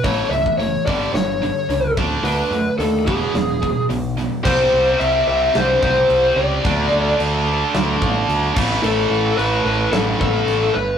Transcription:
0.03 0.23 A1 medium
0.03 0.30 A2 medium
0.03 0.30 E3 medium
0.03 0.30 A3 loud
0.03 0.30 C#5 loud
0.03 kick loud
0.03 open hi-hat medium
0.30 0.49 C#2 medium
0.30 0.56 A2 medium
0.30 0.57 E3 medium
0.30 0.57 E5 medium
0.30 open hi-hat soft
0.46 kick medium
0.57 0.76 F#1 medium
0.57 0.84 A2 medium
0.57 0.84 E3 medium
0.57 0.86 C#5 loud
0.57 open hi-hat medium
0.86 1.06 G1 medium
0.86 1.13 G2 medium
0.86 1.13 D3 medium
0.86 1.13 G3 loud
0.86 1.14 D5 medium
0.86 kick medium
0.86 open hi-hat soft
1.13 1.50 G1 medium
1.13 1.39 G2 medium
1.13 1.39 D3 medium
1.13 1.93 C#5 medium
1.13 snare loud
1.13 open hi-hat medium
1.42 1.67 G2 medium
1.42 1.67 D3 medium
1.42 open hi-hat soft
1.69 1.97 C#2 medium
1.69 1.94 G2 medium
1.69 1.94 D3 medium
1.69 open hi-hat medium
1.97 2.16 D2 medium
1.97 2.23 D3 medium
1.97 2.24 A3 medium
1.97 2.24 D4 medium
1.97 kick loud
1.97 snare soft
1.97 open hi-hat soft
2.23 2.42 D2 medium
2.23 2.51 D3 medium
2.23 2.51 A3 medium
2.23 2.51 D4 medium
2.23 2.78 B4 loud
2.23 open hi-hat medium
2.51 2.70 F#2 medium
2.51 2.77 D3 medium
2.51 2.77 A3 medium
2.51 open hi-hat soft
2.78 3.09 D#2 medium
2.78 3.05 D3 medium
2.78 3.05 A3 medium
2.78 3.06 A4 medium
2.78 open hi-hat medium
3.07 3.26 E1 medium
3.07 3.33 E2 medium
3.07 3.33 B2 medium
3.07 3.34 E3 medium
3.07 3.86 G#4 medium
3.07 kick medium
3.07 open hi-hat soft
3.34 3.71 E1 medium
3.34 3.59 E2 medium
3.34 3.60 B2 medium
3.34 snare loud
3.34 open hi-hat medium
3.62 3.87 E2 medium
3.62 3.87 B2 medium
3.62 kick medium
3.62 open hi-hat soft
3.89 4.26 B1 medium
3.89 4.14 E2 medium
3.89 4.14 B2 medium
3.89 open hi-hat medium
4.17 4.42 E2 medium
4.17 4.42 B2 medium
4.17 snare soft
4.17 open hi-hat soft
4.43 4.67 C2 loud
4.43 6.62 C3 medium
4.43 6.63 G3 loud
4.43 5.01 C5 loud
4.43 kick loud
4.43 crash loud
4.43 crash medium
4.47 6.64 C4 loud
4.73 4.94 C2 medium
4.99 5.22 C2 medium
4.99 5.27 E5 loud
4.99 crash medium
5.27 5.48 C2 medium
5.27 5.56 E5 loud
5.55 5.76 C2 medium
5.55 5.82 C5 medium
5.55 snare loud
5.55 crash medium
5.82 6.04 C2 medium
5.82 6.39 C5 medium
5.82 kick medium
6.09 6.31 C2 medium
6.09 crash medium
6.36 6.58 C#2 medium
6.36 7.15 D5 medium
6.63 6.86 D2 medium
6.63 8.54 D3 loud
6.63 8.55 A3 loud
6.63 8.56 D4 loud
6.63 kick loud
6.63 crash medium
6.92 7.13 D2 medium
7.20 7.62 D2 medium
7.20 crash medium
7.74 7.96 D2 medium
7.74 snare loud
7.74 crash medium
8.01 8.23 A1 medium
8.01 kick medium
8.29 8.50 D2 medium
8.29 crash medium
8.55 8.78 A1 medium
8.55 10.73 A2 loud
8.55 10.74 E3 loud
8.55 10.75 A3 loud
8.55 kick loud
8.55 crash loud
8.83 9.05 A1 medium
8.83 9.37 A4 loud
8.83 crash medium
9.10 9.32 A1 medium
9.37 9.59 A1 medium
9.37 9.65 B4 loud
9.37 crash medium
9.65 9.87 A1 medium
9.65 9.92 B4 loud
9.92 10.14 A1 loud
9.92 10.00 A4 medium
9.92 snare loud
9.92 crash medium
10.20 10.42 A1 medium
10.20 10.74 A4 medium
10.20 kick medium
10.47 10.69 A1 medium
10.47 crash medium
10.75 10.98 G1 medium
10.75 10.98 B4 medium

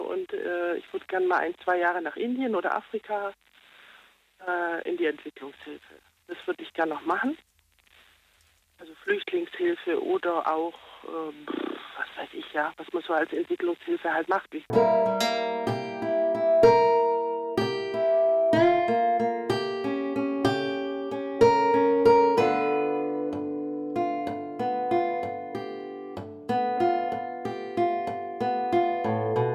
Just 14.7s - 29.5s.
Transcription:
14.73 15.30 C3 medium
14.73 15.06 G3 soft
14.73 15.05 A#3 soft
14.73 16.02 E4 soft
14.73 15.66 A#4 soft
15.06 15.20 G3 soft
15.20 18.55 A#3 soft
15.67 16.26 C3 medium
15.67 16.63 G4 medium
16.02 16.34 E4 soft
16.35 17.92 E4 soft
16.63 17.23 C3 medium
16.63 17.57 A#4 medium
17.57 18.18 C3 medium
17.57 18.54 G4 medium
17.94 18.52 E4 soft
18.53 19.13 C#3 medium
18.53 19.49 F4 medium
18.88 19.18 A#3 soft
19.19 22.33 A#3 soft
19.49 20.07 C#3 medium
19.49 20.43 G4 medium
19.84 20.14 C#4 soft
20.16 21.10 C#4 soft
20.45 21.02 C#3 medium
20.45 21.40 G4 loud
21.11 21.73 C#4 soft
21.41 21.99 C#3 medium
21.41 22.04 A#4 medium
21.74 22.33 C#4 soft
22.05 22.37 A#4 medium
22.37 22.94 G2 medium
22.37 29.54 D3 soft
22.37 24.58 B3 soft
22.37 23.95 F4 soft
22.37 25.54 B4 loud
23.33 23.89 G2 medium
23.96 24.90 F4 soft
24.27 24.84 G2 medium
24.59 26.13 B3 soft
24.91 26.13 F4 medium
25.23 25.79 G2 medium
25.55 26.14 G4 soft
26.17 26.74 G2 medium
26.49 28.39 B3 medium
26.80 27.75 F4 medium
27.12 27.69 G2 medium
27.45 29.54 G4 medium
27.77 28.71 F4 medium
28.07 28.64 G2 medium
28.40 29.54 B3 medium
28.72 29.54 F4 medium
29.04 29.35 A2 medium
29.36 29.54 B2 medium

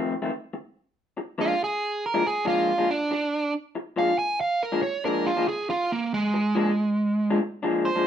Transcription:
0.00 0.14 F2 medium
0.00 0.14 D#3 medium
0.00 0.13 A3 medium
0.00 0.13 C4 loud
0.22 0.30 F2 medium
0.22 0.31 D#3 medium
0.22 0.31 A3 medium
0.22 0.31 C4 medium
0.32 muted clean electric guitar stroke soft
0.53 muted clean electric guitar stroke soft
1.17 muted clean electric guitar stroke soft
1.38 1.52 A#2 medium
1.38 1.53 F3 medium
1.38 1.53 G#3 medium
1.38 1.53 D4 loud
1.38 1.61 F4 medium
1.64 2.04 G#4 medium
2.06 2.26 A#4 medium
2.14 2.23 A#2 medium
2.14 2.23 F3 medium
2.14 2.24 G#3 medium
2.14 2.23 D4 medium
2.24 2.47 G#4 medium
2.24 muted clean electric guitar stroke soft
2.45 2.71 A#2 medium
2.45 2.71 F3 medium
2.45 2.71 G#3 medium
2.45 2.71 D4 medium
2.45 2.89 F4 medium
2.78 2.88 A#2 medium
2.78 2.88 F3 medium
2.78 2.89 G#3 medium
2.78 2.89 D4 medium
2.90 3.53 D4 medium
2.90 muted clean electric guitar stroke soft
3.11 muted clean electric guitar stroke soft
3.75 muted clean electric guitar stroke medium
3.96 4.11 A#2 medium
3.96 4.11 F3 medium
3.96 4.11 G#3 medium
3.96 4.11 D4 medium
3.96 4.18 F5 medium
4.19 4.39 G#5 medium
4.41 4.61 F5 medium
4.63 4.82 A#4 medium
4.72 4.82 A#2 medium
4.72 4.82 F3 medium
4.72 4.83 G#3 medium
4.72 4.83 D4 medium
4.82 5.04 C#5 medium
4.82 muted clean electric guitar stroke soft
5.05 5.30 A#2 medium
5.05 5.30 F3 medium
5.05 5.30 G#3 medium
5.05 5.30 D4 loud
5.05 5.26 A#4 medium
5.26 5.47 F4 medium
5.36 5.46 A#2 medium
5.36 5.47 F3 medium
5.36 5.47 G#3 medium
5.36 5.47 D4 medium
5.48 5.69 G#4 medium
5.48 muted clean electric guitar stroke soft
5.69 5.90 F4 medium
5.69 muted clean electric guitar stroke soft
5.92 6.12 A#3 medium
6.14 7.38 G#3 medium
6.34 muted clean electric guitar stroke soft
6.55 6.69 A#2 medium
6.55 6.69 F3 medium
6.55 6.70 G#3 loud
6.55 6.70 D4 loud
7.30 7.39 A#2 medium
7.30 7.40 F3 medium
7.30 7.40 G#3 medium
7.30 7.40 D4 medium
7.41 muted clean electric guitar stroke soft
7.63 7.89 A#2 medium
7.63 7.88 F3 medium
7.63 7.88 G#3 medium
7.63 7.88 D4 medium
7.85 8.06 C5 medium
7.95 8.05 A#2 medium
7.95 8.04 F3 medium
7.95 8.05 G#3 medium
7.95 8.05 D4 medium

